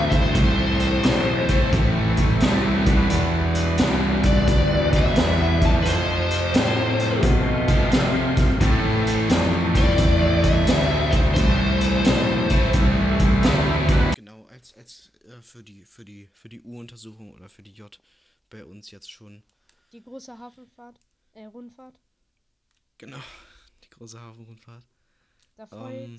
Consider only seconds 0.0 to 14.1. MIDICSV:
0, 0, Header, 1, 7, 480
1, 0, Start_track
1, 0, Key_signature, 0, "minor"
1, 0, Tempo, 688863
1, 245, Time_signature, 4, 2, 24, 8
1, 9855, End_track
2, 0, Start_track
2, 0, Title_t, "Lead electric guitar"
2, 0, Program_c, 0, 29
2, 0, Note_on_c, 0, 76, 102
2, 70, Note_on_c, 0, 72, 78
2, 91, Note_off_c, 0, 76, 0
2, 229, Note_off_c, 0, 72, 0
2, 238, Note_on_c, 0, 72, 65
2, 1173, Note_off_c, 0, 72, 0
2, 2970, Note_on_c, 0, 74, 75
2, 3416, Note_off_c, 0, 74, 0
2, 3456, Note_on_c, 0, 76, 92
2, 3939, Note_on_c, 0, 81, 87
2, 3941, Note_off_c, 0, 76, 0
2, 3973, Note_off_c, 0, 81, 0
2, 4058, Note_on_c, 0, 71, 59
2, 4086, Note_off_c, 0, 71, 0
2, 4103, Note_on_c, 0, 72, 75
2, 5024, Note_off_c, 0, 72, 0
2, 6809, Note_on_c, 0, 74, 87
2, 7271, Note_on_c, 0, 76, 100
2, 7298, Note_off_c, 0, 74, 0
2, 7739, Note_on_c, 0, 72, 69
2, 7770, Note_off_c, 0, 76, 0
2, 7786, Note_off_c, 0, 72, 0
2, 7900, Note_on_c, 0, 72, 67
2, 8845, Note_off_c, 0, 72, 0
2, 9855, End_track
3, 0, Start_track
3, 0, Title_t, "Tonewheel organ"
3, 0, Program_c, 1, 16
3, 0, Note_on_c, 1, 57, 68
3, 0, Note_on_c, 1, 60, 63
3, 0, Note_on_c, 1, 64, 64
3, 0, Note_on_c, 1, 72, 60
3, 222, Note_off_c, 1, 64, 0
3, 223, Note_off_c, 1, 60, 0
3, 224, Note_off_c, 1, 57, 0
3, 225, Note_off_c, 1, 72, 0
3, 245, Note_on_c, 1, 60, 62
3, 255, Note_on_c, 1, 64, 63
3, 257, Note_on_c, 1, 57, 64
3, 1984, Note_off_c, 1, 60, 0
3, 1986, Note_off_c, 1, 64, 0
3, 1988, Note_off_c, 1, 57, 0
3, 1993, Note_on_c, 1, 55, 65
3, 1994, Note_on_c, 1, 59, 67
3, 1994, Note_on_c, 1, 64, 60
3, 1994, Note_on_c, 1, 71, 59
3, 3895, Note_off_c, 1, 55, 0
3, 3895, Note_off_c, 1, 59, 0
3, 3895, Note_off_c, 1, 71, 0
3, 3896, Note_off_c, 1, 64, 0
3, 3902, Note_on_c, 1, 72, 60
3, 3903, Note_on_c, 1, 57, 70
3, 3907, Note_on_c, 1, 65, 70
3, 5972, Note_off_c, 1, 57, 0
3, 5972, Note_off_c, 1, 72, 0
3, 5975, Note_off_c, 1, 65, 0
3, 6001, Note_on_c, 1, 60, 61
3, 6004, Note_on_c, 1, 57, 65
3, 6004, Note_on_c, 1, 64, 68
3, 6005, Note_on_c, 1, 72, 64
3, 7904, Note_off_c, 1, 60, 0
3, 7905, Note_off_c, 1, 57, 0
3, 7905, Note_off_c, 1, 64, 0
3, 7905, Note_off_c, 1, 72, 0
3, 7933, Note_on_c, 1, 60, 63
3, 7941, Note_on_c, 1, 57, 67
3, 7944, Note_on_c, 1, 64, 65
3, 9673, Note_off_c, 1, 60, 0
3, 9674, Note_off_c, 1, 57, 0
3, 9675, Note_off_c, 1, 64, 0
3, 9679, Note_on_c, 1, 71, 65
3, 9684, Note_on_c, 1, 55, 64
3, 9684, Note_on_c, 1, 59, 67
3, 9687, Note_on_c, 1, 64, 69
3, 9855, Note_off_c, 1, 55, 0
3, 9855, Note_off_c, 1, 59, 0
3, 9855, Note_off_c, 1, 64, 0
3, 9855, Note_off_c, 1, 71, 0
3, 9855, End_track
4, 0, Start_track
4, 0, Title_t, "Overdriven electric guitar"
4, 0, Program_c, 2, 29
4, 0, Note_on_c, 2, 45, 70
4, 0, Note_on_c, 2, 52, 70
4, 0, Note_on_c, 2, 57, 83
4, 229, Note_off_c, 2, 45, 0
4, 237, Note_on_c, 2, 45, 79
4, 245, Note_off_c, 2, 57, 0
4, 249, Note_off_c, 2, 52, 0
4, 252, Note_on_c, 2, 52, 89
4, 265, Note_on_c, 2, 57, 97
4, 1018, Note_off_c, 2, 45, 0
4, 1030, Note_off_c, 2, 57, 0
4, 1038, Note_on_c, 2, 57, 83
4, 1051, Note_off_c, 2, 52, 0
4, 1054, Note_on_c, 2, 52, 78
4, 1064, Note_on_c, 2, 45, 69
4, 1671, Note_off_c, 2, 45, 0
4, 1673, Note_off_c, 2, 57, 0
4, 1679, Note_on_c, 2, 45, 67
4, 1681, Note_off_c, 2, 52, 0
4, 1695, Note_on_c, 2, 52, 71
4, 1707, Note_on_c, 2, 57, 78
4, 1979, Note_off_c, 2, 45, 0
4, 1986, Note_off_c, 2, 52, 0
4, 1993, Note_off_c, 2, 57, 0
4, 2005, Note_on_c, 2, 40, 80
4, 2018, Note_on_c, 2, 47, 81
4, 2031, Note_on_c, 2, 52, 73
4, 2634, Note_off_c, 2, 40, 0
4, 2642, Note_off_c, 2, 47, 0
4, 2642, Note_on_c, 2, 40, 72
4, 2649, Note_off_c, 2, 52, 0
4, 2653, Note_on_c, 2, 47, 67
4, 2666, Note_on_c, 2, 52, 76
4, 3419, Note_off_c, 2, 40, 0
4, 3424, Note_off_c, 2, 47, 0
4, 3427, Note_off_c, 2, 52, 0
4, 3436, Note_on_c, 2, 52, 84
4, 3453, Note_on_c, 2, 47, 68
4, 3464, Note_on_c, 2, 40, 62
4, 3897, Note_off_c, 2, 52, 0
4, 3906, Note_off_c, 2, 47, 0
4, 3912, Note_off_c, 2, 40, 0
4, 3916, Note_on_c, 2, 41, 83
4, 3926, Note_on_c, 2, 48, 84
4, 3936, Note_on_c, 2, 53, 101
4, 4546, Note_off_c, 2, 41, 0
4, 4555, Note_off_c, 2, 48, 0
4, 4555, Note_on_c, 2, 41, 62
4, 4560, Note_off_c, 2, 53, 0
4, 4568, Note_on_c, 2, 48, 71
4, 4581, Note_on_c, 2, 53, 72
4, 5335, Note_off_c, 2, 41, 0
4, 5342, Note_off_c, 2, 48, 0
4, 5343, Note_off_c, 2, 53, 0
4, 5351, Note_on_c, 2, 53, 85
4, 5367, Note_on_c, 2, 48, 75
4, 5376, Note_on_c, 2, 41, 58
4, 5815, Note_off_c, 2, 53, 0
4, 5823, Note_off_c, 2, 48, 0
4, 5828, Note_off_c, 2, 41, 0
4, 5995, Note_on_c, 2, 45, 75
4, 6008, Note_on_c, 2, 52, 83
4, 6021, Note_on_c, 2, 57, 95
4, 6788, Note_off_c, 2, 57, 0
4, 6791, Note_on_c, 2, 57, 77
4, 6799, Note_off_c, 2, 52, 0
4, 6802, Note_on_c, 2, 52, 71
4, 6812, Note_off_c, 2, 45, 0
4, 6815, Note_on_c, 2, 45, 69
4, 7424, Note_off_c, 2, 45, 0
4, 7429, Note_off_c, 2, 57, 0
4, 7432, Note_on_c, 2, 45, 72
4, 7444, Note_off_c, 2, 52, 0
4, 7447, Note_on_c, 2, 52, 74
4, 7457, Note_on_c, 2, 57, 84
4, 7908, Note_off_c, 2, 45, 0
4, 7916, Note_on_c, 2, 45, 90
4, 7920, Note_off_c, 2, 57, 0
4, 7928, Note_off_c, 2, 52, 0
4, 7931, Note_on_c, 2, 52, 87
4, 7942, Note_on_c, 2, 57, 92
4, 8698, Note_off_c, 2, 45, 0
4, 8703, Note_off_c, 2, 57, 0
4, 8711, Note_on_c, 2, 57, 80
4, 8721, Note_off_c, 2, 52, 0
4, 8724, Note_on_c, 2, 52, 80
4, 8736, Note_on_c, 2, 45, 69
4, 9348, Note_off_c, 2, 45, 0
4, 9351, Note_off_c, 2, 57, 0
4, 9357, Note_off_c, 2, 52, 0
4, 9357, Note_on_c, 2, 45, 62
4, 9372, Note_on_c, 2, 52, 73
4, 9380, Note_on_c, 2, 57, 81
4, 9659, Note_off_c, 2, 45, 0
4, 9667, Note_off_c, 2, 52, 0
4, 9671, Note_off_c, 2, 57, 0
4, 9674, Note_on_c, 2, 40, 87
4, 9688, Note_on_c, 2, 47, 92
4, 9697, Note_on_c, 2, 52, 86
4, 9855, Note_off_c, 2, 40, 0
4, 9855, Note_off_c, 2, 47, 0
4, 9855, Note_off_c, 2, 52, 0
4, 9855, End_track
5, 0, Start_track
5, 0, Title_t, "Fingered electric bass"
5, 0, Program_c, 3, 33
5, 0, Note_on_c, 3, 38, 96
5, 229, Note_off_c, 3, 38, 0
5, 246, Note_on_c, 3, 36, 82
5, 711, Note_off_c, 3, 36, 0
5, 720, Note_on_c, 3, 35, 80
5, 1016, Note_off_c, 3, 35, 0
5, 1203, Note_on_c, 3, 33, 87
5, 1669, Note_off_c, 3, 33, 0
5, 1685, Note_on_c, 3, 36, 99
5, 2150, Note_off_c, 3, 36, 0
5, 2166, Note_on_c, 3, 40, 73
5, 2630, Note_off_c, 3, 40, 0
5, 2646, Note_on_c, 3, 36, 80
5, 3109, Note_off_c, 3, 36, 0
5, 3120, Note_on_c, 3, 38, 80
5, 3586, Note_off_c, 3, 38, 0
5, 3600, Note_on_c, 3, 40, 90
5, 4066, Note_off_c, 3, 40, 0
5, 4082, Note_on_c, 3, 41, 78
5, 4547, Note_off_c, 3, 41, 0
5, 4561, Note_on_c, 3, 45, 70
5, 5026, Note_off_c, 3, 45, 0
5, 5040, Note_on_c, 3, 47, 74
5, 5506, Note_off_c, 3, 47, 0
5, 5522, Note_on_c, 3, 48, 92
5, 5987, Note_off_c, 3, 48, 0
5, 5997, Note_on_c, 3, 45, 75
5, 6465, Note_off_c, 3, 45, 0
5, 6475, Note_on_c, 3, 41, 74
5, 6944, Note_off_c, 3, 41, 0
5, 6961, Note_on_c, 3, 40, 79
5, 7427, Note_off_c, 3, 40, 0
5, 7439, Note_on_c, 3, 38, 88
5, 7907, Note_off_c, 3, 38, 0
5, 7918, Note_on_c, 3, 36, 83
5, 8387, Note_off_c, 3, 36, 0
5, 8403, Note_on_c, 3, 35, 77
5, 8698, Note_off_c, 3, 35, 0
5, 8877, Note_on_c, 3, 36, 82
5, 9347, Note_off_c, 3, 36, 0
5, 9363, Note_on_c, 3, 38, 90
5, 9831, Note_off_c, 3, 38, 0
5, 9855, End_track
6, 0, Start_track
6, 0, Title_t, "Muted fingered electric bass strokes"
6, 1041, Note_on_c, 9, 29, 35
6, 1111, Note_off_c, 9, 29, 0
6, 8713, Note_on_c, 9, 29, 38
6, 8783, Note_off_c, 9, 29, 0
6, 9855, End_track
7, 0, Start_track
7, 0, Title_t, "Drums"
7, 81, Note_on_c, 9, 36, 79
7, 81, Note_on_c, 9, 42, 52
7, 151, Note_off_c, 9, 36, 0
7, 151, Note_off_c, 9, 42, 0
7, 242, Note_on_c, 9, 42, 69
7, 244, Note_on_c, 9, 36, 99
7, 312, Note_off_c, 9, 42, 0
7, 313, Note_off_c, 9, 36, 0
7, 555, Note_on_c, 9, 42, 52
7, 625, Note_off_c, 9, 42, 0
7, 719, Note_on_c, 9, 42, 81
7, 731, Note_on_c, 9, 38, 103
7, 789, Note_off_c, 9, 42, 0
7, 800, Note_off_c, 9, 38, 0
7, 1035, Note_on_c, 9, 42, 55
7, 1040, Note_on_c, 9, 36, 76
7, 1104, Note_off_c, 9, 42, 0
7, 1110, Note_off_c, 9, 36, 0
7, 1202, Note_on_c, 9, 42, 66
7, 1204, Note_on_c, 9, 36, 105
7, 1271, Note_off_c, 9, 42, 0
7, 1274, Note_off_c, 9, 36, 0
7, 1512, Note_on_c, 9, 42, 56
7, 1519, Note_on_c, 9, 36, 74
7, 1582, Note_off_c, 9, 42, 0
7, 1588, Note_off_c, 9, 36, 0
7, 1674, Note_on_c, 9, 42, 63
7, 1686, Note_on_c, 9, 38, 102
7, 1744, Note_off_c, 9, 42, 0
7, 1756, Note_off_c, 9, 38, 0
7, 1994, Note_on_c, 9, 42, 55
7, 1997, Note_on_c, 9, 36, 99
7, 2064, Note_off_c, 9, 42, 0
7, 2067, Note_off_c, 9, 36, 0
7, 2159, Note_on_c, 9, 42, 85
7, 2229, Note_off_c, 9, 42, 0
7, 2472, Note_on_c, 9, 42, 62
7, 2541, Note_off_c, 9, 42, 0
7, 2631, Note_on_c, 9, 42, 90
7, 2643, Note_on_c, 9, 38, 110
7, 2701, Note_off_c, 9, 42, 0
7, 2713, Note_off_c, 9, 38, 0
7, 2950, Note_on_c, 9, 42, 65
7, 2955, Note_on_c, 9, 36, 80
7, 3019, Note_off_c, 9, 42, 0
7, 3025, Note_off_c, 9, 36, 0
7, 3117, Note_on_c, 9, 42, 78
7, 3119, Note_on_c, 9, 36, 96
7, 3187, Note_off_c, 9, 42, 0
7, 3189, Note_off_c, 9, 36, 0
7, 3432, Note_on_c, 9, 42, 58
7, 3435, Note_on_c, 9, 36, 78
7, 3502, Note_off_c, 9, 42, 0
7, 3505, Note_off_c, 9, 36, 0
7, 3594, Note_on_c, 9, 42, 70
7, 3606, Note_on_c, 9, 38, 100
7, 3663, Note_off_c, 9, 42, 0
7, 3675, Note_off_c, 9, 38, 0
7, 3913, Note_on_c, 9, 42, 60
7, 3914, Note_on_c, 9, 36, 100
7, 3982, Note_off_c, 9, 42, 0
7, 3983, Note_off_c, 9, 36, 0
7, 4078, Note_on_c, 9, 42, 79
7, 4148, Note_off_c, 9, 42, 0
7, 4393, Note_on_c, 9, 42, 51
7, 4463, Note_off_c, 9, 42, 0
7, 4556, Note_on_c, 9, 42, 81
7, 4568, Note_on_c, 9, 38, 114
7, 4626, Note_off_c, 9, 42, 0
7, 4638, Note_off_c, 9, 38, 0
7, 4874, Note_on_c, 9, 42, 53
7, 4944, Note_off_c, 9, 42, 0
7, 5034, Note_on_c, 9, 42, 78
7, 5037, Note_on_c, 9, 36, 106
7, 5104, Note_off_c, 9, 42, 0
7, 5107, Note_off_c, 9, 36, 0
7, 5351, Note_on_c, 9, 42, 56
7, 5354, Note_on_c, 9, 36, 81
7, 5421, Note_off_c, 9, 42, 0
7, 5424, Note_off_c, 9, 36, 0
7, 5515, Note_on_c, 9, 42, 68
7, 5527, Note_on_c, 9, 38, 94
7, 5584, Note_off_c, 9, 42, 0
7, 5596, Note_off_c, 9, 38, 0
7, 5830, Note_on_c, 9, 42, 55
7, 5834, Note_on_c, 9, 36, 79
7, 5842, Note_on_c, 9, 38, 28
7, 5899, Note_off_c, 9, 42, 0
7, 5904, Note_off_c, 9, 36, 0
7, 5911, Note_off_c, 9, 38, 0
7, 5997, Note_on_c, 9, 42, 83
7, 5998, Note_on_c, 9, 36, 100
7, 6067, Note_off_c, 9, 42, 0
7, 6068, Note_off_c, 9, 36, 0
7, 6318, Note_on_c, 9, 42, 53
7, 6388, Note_off_c, 9, 42, 0
7, 6477, Note_on_c, 9, 42, 89
7, 6488, Note_on_c, 9, 38, 114
7, 6546, Note_off_c, 9, 42, 0
7, 6558, Note_off_c, 9, 38, 0
7, 6795, Note_on_c, 9, 36, 84
7, 6795, Note_on_c, 9, 42, 64
7, 6865, Note_off_c, 9, 36, 0
7, 6865, Note_off_c, 9, 42, 0
7, 6952, Note_on_c, 9, 42, 77
7, 6958, Note_on_c, 9, 36, 93
7, 7022, Note_off_c, 9, 42, 0
7, 7028, Note_off_c, 9, 36, 0
7, 7271, Note_on_c, 9, 42, 62
7, 7274, Note_on_c, 9, 36, 71
7, 7341, Note_off_c, 9, 42, 0
7, 7344, Note_off_c, 9, 36, 0
7, 7434, Note_on_c, 9, 42, 77
7, 7446, Note_on_c, 9, 38, 90
7, 7504, Note_off_c, 9, 42, 0
7, 7515, Note_off_c, 9, 38, 0
7, 7750, Note_on_c, 9, 42, 64
7, 7755, Note_on_c, 9, 36, 84
7, 7820, Note_off_c, 9, 42, 0
7, 7825, Note_off_c, 9, 36, 0
7, 7915, Note_on_c, 9, 42, 86
7, 7919, Note_on_c, 9, 36, 107
7, 7985, Note_off_c, 9, 42, 0
7, 7989, Note_off_c, 9, 36, 0
7, 8228, Note_on_c, 9, 42, 61
7, 8298, Note_off_c, 9, 42, 0
7, 8393, Note_on_c, 9, 42, 85
7, 8405, Note_on_c, 9, 38, 108
7, 8462, Note_off_c, 9, 42, 0
7, 8474, Note_off_c, 9, 38, 0
7, 8707, Note_on_c, 9, 42, 62
7, 8714, Note_on_c, 9, 36, 72
7, 8777, Note_off_c, 9, 42, 0
7, 8784, Note_off_c, 9, 36, 0
7, 8871, Note_on_c, 9, 42, 77
7, 8878, Note_on_c, 9, 36, 94
7, 8940, Note_off_c, 9, 42, 0
7, 8948, Note_off_c, 9, 36, 0
7, 9194, Note_on_c, 9, 42, 57
7, 9196, Note_on_c, 9, 36, 71
7, 9264, Note_off_c, 9, 42, 0
7, 9266, Note_off_c, 9, 36, 0
7, 9357, Note_on_c, 9, 42, 68
7, 9369, Note_on_c, 9, 38, 102
7, 9427, Note_off_c, 9, 42, 0
7, 9438, Note_off_c, 9, 38, 0
7, 9675, Note_on_c, 9, 42, 58
7, 9676, Note_on_c, 9, 36, 96
7, 9745, Note_off_c, 9, 42, 0
7, 9746, Note_off_c, 9, 36, 0
7, 9855, End_track
0, 0, End_of_file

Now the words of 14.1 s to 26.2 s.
Genau, als, als äh, für die für die für die U-Untersuchung oder für die J bei uns jetzt schon. Die große Hafenfahrt, äh, Rundfahrt, Genau, die große Hafenrundfahrt. da freut Ähm.